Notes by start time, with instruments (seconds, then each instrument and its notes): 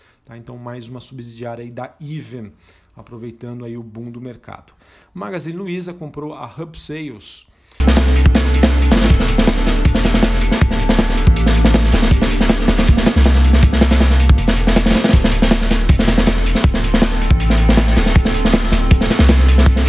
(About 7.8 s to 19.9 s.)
Already playing: 808-style bass C2, ambient pad C4 D4 F4 A4
7.87 snare
7.96 snare, closed hi-hat
8.07 snare
8.16 closed hi-hat
8.26 kick
8.35 snare, closed hi-hat
8.44 snare
8.54 closed hi-hat
8.63 snare, closed hi-hat
8.72 snare
8.82 closed hi-hat
8.91 808-style bass F1, snare, closed hi-hat
8.96 snare, closed hi-hat
9.01 808-style bass A1, snare, closed hi-hat
9.04 snare, closed hi-hat
9.10 808-style bass D1, ambient pad A#3 G4, kick, closed hi-hat
9.20 snare
9.28 closed hi-hat
9.38 snare
9.47 snare, closed hi-hat
9.57 snare
9.67 snare, closed hi-hat
9.85 808-style bass E1, kick, closed hi-hat
9.95 snare
10.04 snare, closed hi-hat
10.14 snare
10.23 snare, closed hi-hat
10.33 snare
10.41 closed hi-hat
10.51 snare
10.61 808-style bass D1, kick, closed hi-hat
10.71 snare
10.79 closed hi-hat
10.89 snare
10.98 snare, closed hi-hat
11.09 snare
11.17 closed hi-hat
11.27 808-style bass A1, kick
11.36 closed hi-hat
11.46 snare
11.55 closed hi-hat
11.65 snare
11.74 snare, closed hi-hat
11.84 snare
11.92 808-style bass D1, snare, closed hi-hat
12.02 snare
12.11 kick, closed hi-hat
12.22 snare
12.30 closed hi-hat
12.40 snare
12.49 snare, closed hi-hat
12.59 snare
12.68 808-style bass D1, snare, closed hi-hat
12.78 snare, closed hi-hat
12.87 kick, closed hi-hat
12.97 snare
13.06 snare, closed hi-hat
13.16 808-style bass C2, snare
13.24 snare, closed hi-hat
13.35 snare
13.44 closed hi-hat
13.53 snare
13.63 kick, closed hi-hat
13.73 snare
13.81 snare, closed hi-hat
13.91 snare, closed hi-hat
14.00 snare, closed hi-hat
14.10 snare
14.20 closed hi-hat
14.29 kick
14.38 808-style bass E1, closed hi-hat
14.48 snare
14.56 closed hi-hat
14.67 snare
14.76 snare, closed hi-hat
14.86 snare, closed hi-hat
14.90 snare, closed hi-hat
14.95 snare, closed hi-hat
15.04 snare, closed hi-hat
15.08 snare, closed hi-hat
15.13 808-style bass D1, ambient pad C4 D4 F4 A4, kick, closed hi-hat
15.24 snare
15.32 closed hi-hat
15.42 snare
15.51 snare, closed hi-hat
15.61 snare
15.71 snare, closed hi-hat
15.89 808-style bass E1, kick, closed hi-hat
15.99 snare
16.07 snare, closed hi-hat
16.18 snare
16.26 snare, closed hi-hat
16.37 snare
16.46 closed hi-hat
16.55 snare
16.64 808-style bass D1, kick, closed hi-hat
16.74 snare
16.84 closed hi-hat
16.94 snare
17.02 snare, closed hi-hat
17.12 snare
17.21 closed hi-hat
17.31 808-style bass A1, kick
17.40 closed hi-hat
17.50 snare
17.58 closed hi-hat
17.69 snare
17.77 snare, closed hi-hat
17.87 snare
17.96 808-style bass D1, snare, closed hi-hat
18.06 snare
18.15 kick, closed hi-hat
18.25 snare
18.34 closed hi-hat
18.45 snare
18.53 snare, closed hi-hat
18.63 snare
18.72 808-style bass D1, snare, closed hi-hat
18.91 kick, closed hi-hat
19.01 snare
19.10 snare, closed hi-hat
19.19 808-style bass C2, snare
19.29 snare, closed hi-hat
19.39 snare
19.48 closed hi-hat
19.58 snare
19.66 kick, closed hi-hat
19.76 snare
19.86 closed hi-hat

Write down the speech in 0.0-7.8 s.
Tá? Então, mais uma subsidiária da Even, aproveitando aí o boom do mercado. Magazine Luiza comprou a Hub Sales